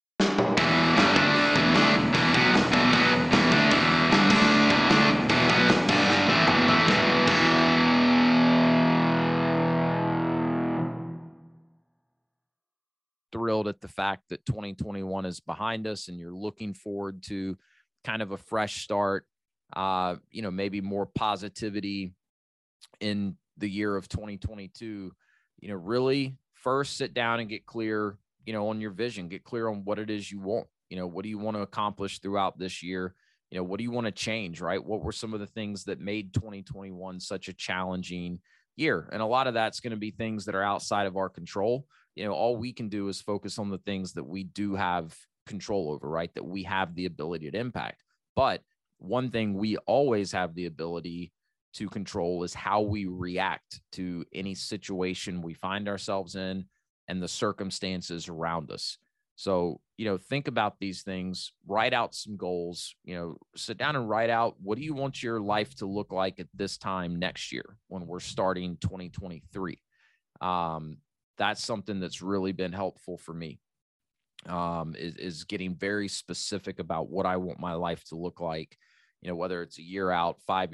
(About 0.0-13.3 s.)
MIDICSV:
0, 0, Header, 1, 4, 480
1, 0, Start_track
1, 0, Key_signature, 1, "minor"
1, 0, Tempo, 393959
1, 693, Time_signature, 4, 2, 24, 8
1, 16182, End_track
2, 0, Start_track
2, 0, Title_t, "Distorted electric guitar"
2, 0, Program_c, 0, 30
2, 698, Note_on_c, 0, 40, 99
2, 704, Note_on_c, 0, 47, 101
2, 715, Note_on_c, 0, 52, 106
2, 1167, Note_off_c, 0, 40, 0
2, 1169, Note_off_c, 0, 47, 0
2, 1174, Note_on_c, 0, 43, 88
2, 1175, Note_off_c, 0, 52, 0
2, 1182, Note_on_c, 0, 50, 89
2, 1190, Note_on_c, 0, 55, 92
2, 1393, Note_off_c, 0, 50, 0
2, 1405, Note_off_c, 0, 43, 0
2, 1407, Note_on_c, 0, 50, 103
2, 1419, Note_off_c, 0, 55, 0
2, 1419, Note_on_c, 0, 57, 89
2, 1420, Note_on_c, 0, 62, 94
2, 1880, Note_off_c, 0, 50, 0
2, 1886, Note_off_c, 0, 57, 0
2, 1886, Note_off_c, 0, 62, 0
2, 1889, Note_on_c, 0, 40, 92
2, 1900, Note_on_c, 0, 47, 106
2, 1911, Note_on_c, 0, 52, 110
2, 2121, Note_off_c, 0, 40, 0
2, 2126, Note_off_c, 0, 47, 0
2, 2131, Note_on_c, 0, 50, 95
2, 2132, Note_off_c, 0, 52, 0
2, 2143, Note_on_c, 0, 57, 99
2, 2150, Note_on_c, 0, 62, 96
2, 2362, Note_off_c, 0, 50, 0
2, 2368, Note_off_c, 0, 57, 0
2, 2370, Note_on_c, 0, 40, 72
2, 2371, Note_off_c, 0, 62, 0
2, 2375, Note_on_c, 0, 47, 78
2, 2560, Note_off_c, 0, 40, 0
2, 2563, Note_off_c, 0, 47, 0
2, 2606, Note_on_c, 0, 40, 95
2, 2614, Note_on_c, 0, 47, 98
2, 2627, Note_on_c, 0, 52, 117
2, 2834, Note_off_c, 0, 47, 0
2, 2839, Note_off_c, 0, 40, 0
2, 2848, Note_on_c, 0, 47, 87
2, 2849, Note_off_c, 0, 52, 0
2, 2864, Note_on_c, 0, 54, 94
2, 2870, Note_on_c, 0, 59, 107
2, 3076, Note_off_c, 0, 47, 0
2, 3084, Note_on_c, 0, 40, 59
2, 3087, Note_off_c, 0, 54, 0
2, 3091, Note_off_c, 0, 59, 0
2, 3091, Note_on_c, 0, 47, 66
2, 3277, Note_off_c, 0, 40, 0
2, 3280, Note_off_c, 0, 47, 0
2, 3332, Note_on_c, 0, 40, 88
2, 3342, Note_on_c, 0, 47, 93
2, 3351, Note_on_c, 0, 52, 101
2, 3550, Note_off_c, 0, 47, 0
2, 3561, Note_off_c, 0, 40, 0
2, 3565, Note_on_c, 0, 47, 96
2, 3570, Note_off_c, 0, 52, 0
2, 3575, Note_on_c, 0, 54, 85
2, 3582, Note_on_c, 0, 59, 88
2, 3798, Note_off_c, 0, 47, 0
2, 3803, Note_off_c, 0, 54, 0
2, 3806, Note_off_c, 0, 59, 0
2, 3826, Note_on_c, 0, 40, 65
2, 3828, Note_on_c, 0, 47, 80
2, 4007, Note_off_c, 0, 40, 0
2, 4009, Note_off_c, 0, 47, 0
2, 4050, Note_on_c, 0, 40, 91
2, 4063, Note_on_c, 0, 47, 90
2, 4073, Note_on_c, 0, 52, 95
2, 4280, Note_off_c, 0, 40, 0
2, 4281, Note_off_c, 0, 47, 0
2, 4286, Note_on_c, 0, 50, 102
2, 4291, Note_off_c, 0, 52, 0
2, 4296, Note_on_c, 0, 62, 98
2, 4297, Note_on_c, 0, 57, 89
2, 4518, Note_off_c, 0, 50, 0
2, 4523, Note_off_c, 0, 62, 0
2, 4524, Note_off_c, 0, 57, 0
2, 4525, Note_on_c, 0, 40, 98
2, 4534, Note_on_c, 0, 47, 91
2, 4546, Note_on_c, 0, 52, 108
2, 4992, Note_off_c, 0, 40, 0
2, 4996, Note_off_c, 0, 47, 0
2, 4997, Note_on_c, 0, 43, 80
2, 5000, Note_on_c, 0, 50, 92
2, 5006, Note_off_c, 0, 52, 0
2, 5011, Note_on_c, 0, 55, 95
2, 5218, Note_off_c, 0, 50, 0
2, 5233, Note_on_c, 0, 50, 96
2, 5234, Note_off_c, 0, 43, 0
2, 5240, Note_off_c, 0, 55, 0
2, 5245, Note_on_c, 0, 57, 101
2, 5256, Note_on_c, 0, 62, 94
2, 5713, Note_off_c, 0, 50, 0
2, 5716, Note_on_c, 0, 40, 95
2, 5719, Note_off_c, 0, 57, 0
2, 5723, Note_on_c, 0, 47, 112
2, 5725, Note_off_c, 0, 62, 0
2, 5733, Note_on_c, 0, 52, 99
2, 5955, Note_off_c, 0, 40, 0
2, 5957, Note_off_c, 0, 47, 0
2, 5962, Note_on_c, 0, 50, 95
2, 5963, Note_off_c, 0, 52, 0
2, 5971, Note_on_c, 0, 57, 108
2, 5982, Note_on_c, 0, 62, 95
2, 6198, Note_off_c, 0, 50, 0
2, 6202, Note_off_c, 0, 57, 0
2, 6208, Note_off_c, 0, 62, 0
2, 6209, Note_on_c, 0, 40, 63
2, 6222, Note_on_c, 0, 47, 77
2, 6401, Note_off_c, 0, 40, 0
2, 6407, Note_off_c, 0, 47, 0
2, 6442, Note_on_c, 0, 40, 89
2, 6450, Note_on_c, 0, 47, 97
2, 6460, Note_on_c, 0, 52, 113
2, 6671, Note_off_c, 0, 47, 0
2, 6679, Note_off_c, 0, 40, 0
2, 6685, Note_on_c, 0, 47, 93
2, 6686, Note_off_c, 0, 52, 0
2, 6691, Note_on_c, 0, 54, 97
2, 6700, Note_on_c, 0, 59, 106
2, 6916, Note_off_c, 0, 47, 0
2, 6924, Note_off_c, 0, 54, 0
2, 6925, Note_on_c, 0, 40, 73
2, 6928, Note_off_c, 0, 59, 0
2, 6931, Note_on_c, 0, 47, 76
2, 7120, Note_off_c, 0, 40, 0
2, 7123, Note_off_c, 0, 47, 0
2, 7172, Note_on_c, 0, 43, 92
2, 7179, Note_on_c, 0, 50, 99
2, 7183, Note_on_c, 0, 55, 104
2, 7637, Note_off_c, 0, 50, 0
2, 7642, Note_on_c, 0, 45, 104
2, 7645, Note_off_c, 0, 55, 0
2, 7646, Note_off_c, 0, 43, 0
2, 7650, Note_on_c, 0, 52, 104
2, 7661, Note_on_c, 0, 57, 120
2, 7881, Note_off_c, 0, 45, 0
2, 7885, Note_off_c, 0, 52, 0
2, 7887, Note_on_c, 0, 40, 89
2, 7891, Note_off_c, 0, 57, 0
2, 7891, Note_on_c, 0, 47, 91
2, 7906, Note_on_c, 0, 52, 108
2, 8124, Note_off_c, 0, 40, 0
2, 8125, Note_off_c, 0, 52, 0
2, 8126, Note_off_c, 0, 47, 0
2, 8132, Note_on_c, 0, 45, 94
2, 8140, Note_on_c, 0, 52, 91
2, 8147, Note_on_c, 0, 57, 99
2, 8358, Note_on_c, 0, 40, 92
2, 8367, Note_off_c, 0, 45, 0
2, 8371, Note_off_c, 0, 52, 0
2, 8374, Note_off_c, 0, 57, 0
2, 8384, Note_on_c, 0, 47, 97
2, 8404, Note_on_c, 0, 52, 106
2, 8836, Note_off_c, 0, 40, 0
2, 8841, Note_on_c, 0, 40, 90
2, 8863, Note_off_c, 0, 47, 0
2, 8868, Note_on_c, 0, 47, 89
2, 8891, Note_off_c, 0, 52, 0
2, 8896, Note_on_c, 0, 52, 99
2, 13106, Note_off_c, 0, 40, 0
2, 13132, Note_off_c, 0, 47, 0
2, 13160, Note_off_c, 0, 52, 0
2, 16182, End_track
3, 0, Start_track
3, 0, Title_t, "Picked electric bass"
3, 0, Program_c, 1, 34
3, 700, Note_on_c, 1, 28, 94
3, 1141, Note_off_c, 1, 28, 0
3, 1162, Note_on_c, 1, 31, 98
3, 1388, Note_off_c, 1, 31, 0
3, 1416, Note_on_c, 1, 38, 100
3, 1858, Note_off_c, 1, 38, 0
3, 1899, Note_on_c, 1, 28, 94
3, 2117, Note_off_c, 1, 28, 0
3, 2127, Note_on_c, 1, 38, 93
3, 2350, Note_off_c, 1, 38, 0
3, 2380, Note_on_c, 1, 28, 74
3, 2597, Note_off_c, 1, 28, 0
3, 2614, Note_on_c, 1, 28, 96
3, 2834, Note_off_c, 1, 28, 0
3, 2855, Note_on_c, 1, 35, 105
3, 3074, Note_off_c, 1, 35, 0
3, 3111, Note_on_c, 1, 28, 90
3, 3322, Note_off_c, 1, 28, 0
3, 3336, Note_on_c, 1, 28, 111
3, 3554, Note_off_c, 1, 28, 0
3, 3569, Note_on_c, 1, 35, 98
3, 3791, Note_off_c, 1, 35, 0
3, 3805, Note_on_c, 1, 28, 79
3, 4028, Note_off_c, 1, 28, 0
3, 4040, Note_on_c, 1, 28, 97
3, 4265, Note_off_c, 1, 28, 0
3, 4286, Note_on_c, 1, 38, 93
3, 4509, Note_off_c, 1, 38, 0
3, 4523, Note_on_c, 1, 28, 94
3, 4970, Note_off_c, 1, 28, 0
3, 5001, Note_on_c, 1, 31, 102
3, 5227, Note_off_c, 1, 31, 0
3, 5240, Note_on_c, 1, 38, 105
3, 5690, Note_off_c, 1, 38, 0
3, 5730, Note_on_c, 1, 28, 93
3, 5952, Note_off_c, 1, 28, 0
3, 5977, Note_on_c, 1, 38, 91
3, 6196, Note_off_c, 1, 38, 0
3, 6222, Note_on_c, 1, 28, 75
3, 6439, Note_off_c, 1, 28, 0
3, 6454, Note_on_c, 1, 28, 95
3, 6675, Note_off_c, 1, 28, 0
3, 6693, Note_on_c, 1, 35, 96
3, 6915, Note_off_c, 1, 35, 0
3, 6942, Note_on_c, 1, 28, 86
3, 7160, Note_off_c, 1, 28, 0
3, 7176, Note_on_c, 1, 31, 103
3, 7622, Note_off_c, 1, 31, 0
3, 7658, Note_on_c, 1, 33, 92
3, 7880, Note_off_c, 1, 33, 0
3, 7897, Note_on_c, 1, 28, 99
3, 8119, Note_off_c, 1, 28, 0
3, 8128, Note_on_c, 1, 33, 93
3, 8355, Note_off_c, 1, 33, 0
3, 8386, Note_on_c, 1, 28, 96
3, 8516, Note_off_c, 1, 28, 0
3, 8867, Note_on_c, 1, 28, 100
3, 12507, Note_off_c, 1, 28, 0
3, 16182, End_track
4, 0, Start_track
4, 0, Title_t, "Drums"
4, 239, Note_on_c, 9, 38, 78
4, 361, Note_off_c, 9, 38, 0
4, 468, Note_on_c, 9, 47, 81
4, 590, Note_off_c, 9, 47, 0
4, 701, Note_on_c, 9, 36, 110
4, 706, Note_on_c, 9, 46, 57
4, 823, Note_off_c, 9, 36, 0
4, 828, Note_off_c, 9, 46, 0
4, 1178, Note_on_c, 9, 46, 61
4, 1192, Note_on_c, 9, 38, 93
4, 1300, Note_off_c, 9, 46, 0
4, 1314, Note_off_c, 9, 38, 0
4, 1416, Note_on_c, 9, 36, 114
4, 1538, Note_off_c, 9, 36, 0
4, 1656, Note_on_c, 9, 46, 66
4, 1778, Note_off_c, 9, 46, 0
4, 1896, Note_on_c, 9, 36, 104
4, 2018, Note_off_c, 9, 36, 0
4, 2125, Note_on_c, 9, 46, 66
4, 2140, Note_on_c, 9, 38, 111
4, 2247, Note_off_c, 9, 46, 0
4, 2262, Note_off_c, 9, 38, 0
4, 2616, Note_on_c, 9, 36, 110
4, 2619, Note_on_c, 9, 46, 61
4, 2738, Note_off_c, 9, 36, 0
4, 2741, Note_off_c, 9, 46, 0
4, 2855, Note_on_c, 9, 36, 107
4, 2977, Note_off_c, 9, 36, 0
4, 3099, Note_on_c, 9, 46, 61
4, 3113, Note_on_c, 9, 38, 97
4, 3220, Note_off_c, 9, 46, 0
4, 3226, Note_off_c, 9, 38, 0
4, 3226, Note_on_c, 9, 38, 34
4, 3332, Note_on_c, 9, 36, 102
4, 3348, Note_off_c, 9, 38, 0
4, 3454, Note_off_c, 9, 36, 0
4, 3572, Note_on_c, 9, 46, 56
4, 3573, Note_on_c, 9, 36, 105
4, 3693, Note_off_c, 9, 46, 0
4, 3695, Note_off_c, 9, 36, 0
4, 4045, Note_on_c, 9, 46, 64
4, 4060, Note_on_c, 9, 38, 125
4, 4167, Note_off_c, 9, 46, 0
4, 4182, Note_off_c, 9, 38, 0
4, 4287, Note_on_c, 9, 36, 91
4, 4409, Note_off_c, 9, 36, 0
4, 4524, Note_on_c, 9, 46, 57
4, 4525, Note_on_c, 9, 36, 110
4, 4646, Note_off_c, 9, 46, 0
4, 4647, Note_off_c, 9, 36, 0
4, 5011, Note_on_c, 9, 46, 55
4, 5026, Note_on_c, 9, 38, 105
4, 5133, Note_off_c, 9, 46, 0
4, 5147, Note_off_c, 9, 38, 0
4, 5237, Note_on_c, 9, 49, 101
4, 5245, Note_on_c, 9, 36, 110
4, 5359, Note_off_c, 9, 49, 0
4, 5367, Note_off_c, 9, 36, 0
4, 5730, Note_on_c, 9, 36, 99
4, 5852, Note_off_c, 9, 36, 0
4, 5964, Note_on_c, 9, 46, 61
4, 5979, Note_on_c, 9, 38, 110
4, 6086, Note_off_c, 9, 46, 0
4, 6101, Note_off_c, 9, 38, 0
4, 6449, Note_on_c, 9, 46, 69
4, 6453, Note_on_c, 9, 36, 101
4, 6570, Note_off_c, 9, 46, 0
4, 6575, Note_off_c, 9, 36, 0
4, 6696, Note_on_c, 9, 36, 99
4, 6818, Note_off_c, 9, 36, 0
4, 6927, Note_on_c, 9, 46, 58
4, 6942, Note_on_c, 9, 38, 102
4, 7049, Note_off_c, 9, 46, 0
4, 7064, Note_off_c, 9, 38, 0
4, 7170, Note_on_c, 9, 49, 94
4, 7175, Note_on_c, 9, 36, 105
4, 7291, Note_off_c, 9, 49, 0
4, 7297, Note_off_c, 9, 36, 0
4, 7431, Note_on_c, 9, 38, 65
4, 7552, Note_off_c, 9, 38, 0
4, 7654, Note_on_c, 9, 48, 63
4, 7775, Note_off_c, 9, 48, 0
4, 7891, Note_on_c, 9, 45, 93
4, 8013, Note_off_c, 9, 45, 0
4, 8143, Note_on_c, 9, 43, 84
4, 8265, Note_off_c, 9, 43, 0
4, 8386, Note_on_c, 9, 36, 105
4, 8401, Note_on_c, 9, 38, 85
4, 8508, Note_off_c, 9, 36, 0
4, 8523, Note_off_c, 9, 38, 0
4, 8864, Note_on_c, 9, 36, 98
4, 8864, Note_on_c, 9, 57, 85
4, 8986, Note_off_c, 9, 36, 0
4, 8986, Note_off_c, 9, 57, 0
4, 16182, End_track
0, 0, End_of_file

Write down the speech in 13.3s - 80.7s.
thrilled at the fact that 2021 is behind us and you're looking forward to kind of a fresh start, uh, you know, maybe more positivity in the year of 2022, you know, really first sit down and get clear, you know, on your vision, get clear on what it is you want. You know, what do you want to accomplish throughout this year? You know what do you want to change right? What were some of the things that made 2021 such a challenging year? And a lot of that's going to be things that are outside of our control. You know all we can do is focus on the things that we do have control over right? That we have the ability to impact. But one thing we always have the ability to control is how we react to any situation we find ourselves in and the circumstances around us so, you know, think about these things, write out some goals, you know, sit down and write out what do you want your life to look like at this time next year when we're starting 2023. Um, that's something that's really been helpful for me. Um, is, is getting very specific about what I want my life to look like, you know, whether it's a year out, five